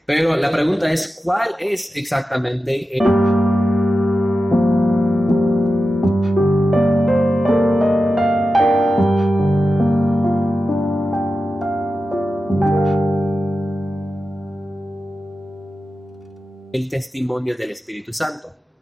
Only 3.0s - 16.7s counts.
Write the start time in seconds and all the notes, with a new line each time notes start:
3.05 G2 A#3 G4
4.51 F3 G3 A#3
5.28 F3 G3 A#3
6.03 G2
6.36 D3 G4
6.73 A#3 D5
7.08 C5
7.45 A#3 A4 A#4 D5
7.81 D#5
8.17 F5
8.55 G5
8.59 D4 A#4 D5
8.98 G2
9.39 D3
9.80 A#3
10.24 F4
10.69 D4
11.13 G5
11.61 F5
12.11 F4 D5
12.50 G2
12.55 D3
12.60 G3 G5
12.65 D4
12.71 A#4
12.77 F5